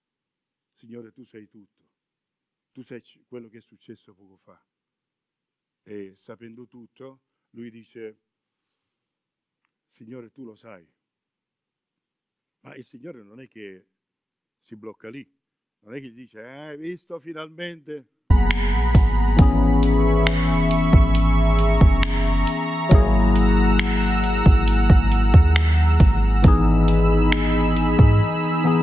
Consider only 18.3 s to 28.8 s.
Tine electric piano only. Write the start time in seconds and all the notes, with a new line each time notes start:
Already playing: F#3 A#3 B3 G#4
19.37 E3 B3 C#4
19.42 G#4
22.89 F#3 A#3 E4
22.94 G#4
26.42 E3 B3 D#4
26.48 G#4
28.64 E3 B3 D#4 G#4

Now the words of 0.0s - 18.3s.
Signore, tu sai tutto, tu sai quello che è successo poco fa. E sapendo tutto, lui dice, Signore, tu lo sai, ma il Signore non è che si blocca lì, non è che gli dice, eh, hai visto finalmente,